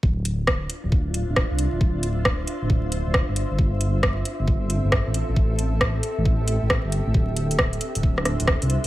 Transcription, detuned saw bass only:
X:1
M:4/4
L:1/16
Q:"Swing 16ths" 1/4=135
K:Dm
V:1 name="Detuned saw bass" clef=bass
D,,,6 z D,,,4 D,,,2 C,,2 D,,, | D,,,6 z D,,,4 D,,,2 G,,,2 G,,, | G,,,6 z G,,,4 G,,,2 A,,,2 A,,, | A,,,6 z A,,,4 A,,,2 G,,,2 A,,, |
D,,,6 z D,,,4 D,,,2 C,,2 z |]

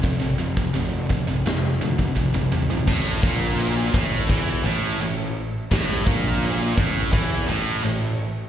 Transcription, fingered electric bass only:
X:1
M:4/4
L:1/8
Q:1/4=85
K:Am
V:1 name="Fingered electric bass" clef=bass
F,,, F,,, F,,, F,,, F,,, D,, F,,, A,,, | A,,, _B,,,2 A,,, E,, A,,, A,,, z | A,,, _B,,,2 A,,, E,, A,,, A,,, z |]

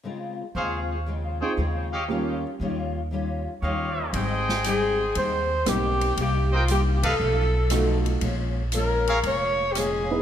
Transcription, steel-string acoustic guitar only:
X:1
M:4/4
L:1/8
Q:"Swing" 1/4=118
K:Ab
V:1 name="Steel-string acoustic guitar" clef=bass
[D,A,CF] z [D,A,CF] z [D,A,CF] z [D,A,CF] z | [E,G,DF] z [E,G,DF] z [E,G,DF] z [E,G,DF] z | [A,,G,CE] z [A,,G,CE] z [A,,G,CE] z [A,,G,CE] z | [C,G,B,E] z [C,G,B,E] z [=B,,^E,=A,^D] z [B,,E,A,D] z |
[B,,F,A,D] z [B,,F,A,D] z [B,,F,A,D] z [B,,F,A,D] z |]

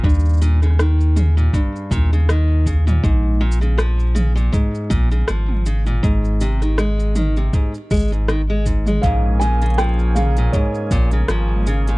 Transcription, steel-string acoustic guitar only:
X:1
M:4/4
L:1/16
Q:"Swing 16ths" 1/4=80
K:Bbdor
V:1 name="Steel-string acoustic guitar" clef=bass
G,,2 B,, D, E,2 D, B,, G,,2 B,, D, E,2 D, B,, | A,,2 B,, D, F,2 D, B,, A,,2 B,, D, F,2 D, B,, | A,,2 C, E, A,2 E, C, A,, z A, A,, E, A, A,, A, | A,,2 B,, D, F,2 D, B,, A,,2 B,, D, F,2 D, B,, |]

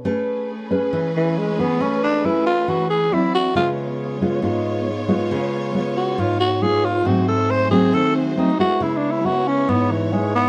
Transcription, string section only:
X:1
M:4/4
L:1/8
Q:1/4=137
K:C#phr
V:1 name="String section"
[A,CGB]8- | [A,CGB]6 [=CEFd]2 | [B,^Ec]8- | [B,^Ec]8 |
[A,FG^B]8 | [B,Ec]8 |]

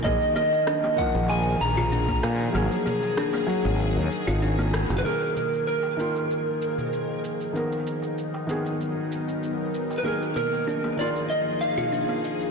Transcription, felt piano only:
X:1
M:4/4
L:1/8
Q:1/4=96
K:none
V:1 name="Felt piano"
[_E,_B,_A]3 [E,F,B,]4- [E,F,B,] | [_G,_A]3 G,4- G, | [_E,_B,_A]3 [E,B,F]4- [E,B,F] | [^D,B,^A]3 [D,B,_A]4- [D,B,A] |
[_E,_B,_A]3 [E,B,F]4- [E,B,F] |]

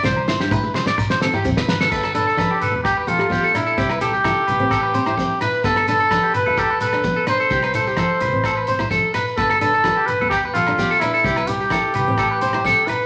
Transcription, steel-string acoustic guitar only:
X:1
M:4/4
L:1/16
Q:1/4=128
K:Gmix
V:1 name="Steel-string acoustic guitar"
C2 E2 E2 z4 C E C2 z2 | B,2 D2 D2 z B,2 z B, G B,2 D2 | C2 E2 E2 z C2 z C E C2 E2 | B,2 D2 D2 z B,2 z B, D B,2 D2 |
z2 E2 E2 z C2 z C E C2 E2 | B,2 D2 z3 B,2 z B, D B,2 D2 | z2 E2 E2 z C2 z C E C2 E2 |]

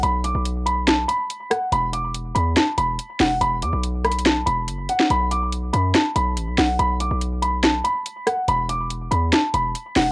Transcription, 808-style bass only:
X:1
M:4/4
L:1/16
Q:1/4=142
K:Bm
V:1 name="808-style bass" clef=bass
B,,,3 B,,,6- B,,, z6 | E,,,6 E,,2 z2 E,,,2 z2 E,,,2 | E,,,2 E,, B,,,6- B,,, E,,,2 F,,,2 z2 | B,,,6 F,,2 z2 B,,,2 A,,, B,,, B,,,2 |
B,,,3 B,,,6- B,,, z6 | E,,,6 E,,2 z2 E,,,2 z2 E,,,2 |]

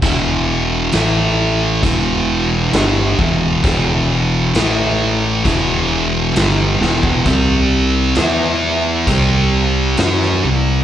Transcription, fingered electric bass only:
X:1
M:4/4
L:1/8
Q:1/4=66
K:Em
V:1 name="Fingered electric bass" clef=bass
E,,,2 A,,,2 E,,,2 G,,, E,,, | E,,,2 A,,,2 E,,,2 G,,, E,,, | C,,2 E,,2 C,,2 F,, C,, |]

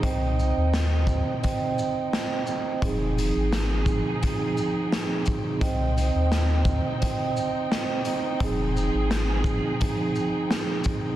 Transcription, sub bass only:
X:1
M:4/4
L:1/16
Q:"Swing 16ths" 1/4=86
K:Fm
V:1 name="Sub bass" clef=bass
C,,3 E,,4 z8 z | F,,,3 A,,,4 z8 z | C,,3 E,,4 z8 z | F,,,3 A,,,4 z8 z |]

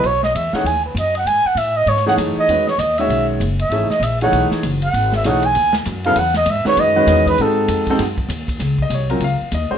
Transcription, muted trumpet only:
X:1
M:4/4
L:1/8
Q:"Swing" 1/4=196
K:E
V:1 name="Muted trumpet"
c d e f g B d f | g f e d c f z d- | d c d e2 z2 e- | e d e f2 z2 f- |
f e f g2 z2 =f | f d e c d3 B | A4 z4 | [K:Db] z8 |]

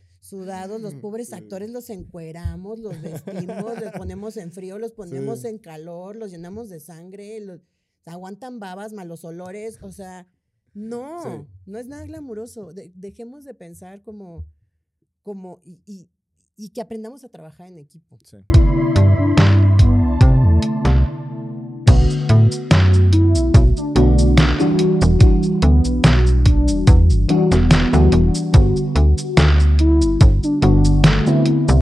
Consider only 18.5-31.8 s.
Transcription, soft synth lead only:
X:1
M:4/4
L:1/16
Q:"Swing 16ths" 1/4=72
K:G
V:1 name="Soft synth lead"
z3 D2 z B,2 z A,3 z4 | z6 E2 z D D3 z3 | z2 B,2 z2 D2 z3 B,4- B, | z6 E2 z D D2 A,2 z2 |]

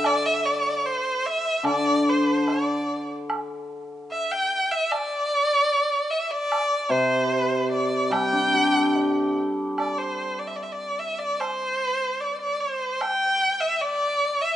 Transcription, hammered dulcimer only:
X:1
M:2/4
L:1/16
Q:1/4=74
K:none
V:1 name="Hammered dulcimer"
D,4 z4 | D,8- | D,4 z4 | z8 |
z2 C,6 | G, D G A d4- | d4 z4 | z8 |
z8 |]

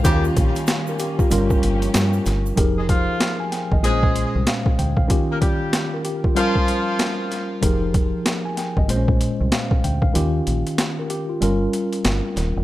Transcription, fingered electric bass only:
X:1
M:4/4
L:1/16
Q:"Swing 16ths" 1/4=95
K:Fm
V:1 name="Fingered electric bass" clef=bass
E,,2 B,,, z4 z G,,,2 G,,,2 G,,2 G,,,2 | F,,,4 z3 A,,, B,,,3 C,, z2 =D,,2 | z16 | F,,,4 z3 A,,, B,,,3 C,, z2 =D,,2 |
E,,2 B,,, z4 z G,,,2 z2 G,,, z E,,, =E,,, |]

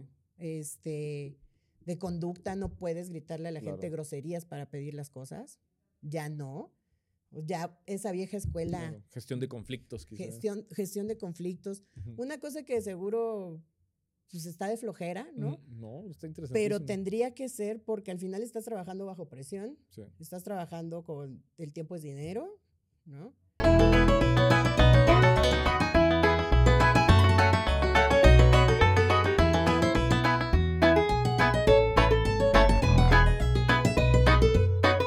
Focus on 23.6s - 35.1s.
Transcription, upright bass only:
X:1
M:4/4
L:1/8
Q:"Swing" 1/4=209
K:E
V:1 name="Upright bass" clef=bass
E,,,4 B,,,4 | B,,,2 B,,,2 C,,2 D,,2 | E,,4 B,,,4 | F,,4 C,,4 |
B,,,4 F,,4 | E,,4 B,,,4 | E,,4 B,,,4 | A,,,2 A,,,2 G,,,2 F,,,2 |
E,,,4 B,,,4 | B,,,4 F,,4 |]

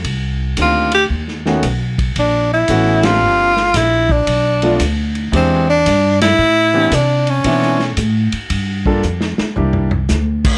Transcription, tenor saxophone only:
X:1
M:4/4
L:1/8
Q:"Swing" 1/4=114
K:Am
V:1 name="Tenor saxophone"
z2 F G z4 | D E2 F3 E D- | D2 z2 ^B, D2 E- | E2 D ^C3 z2 |
z8 |]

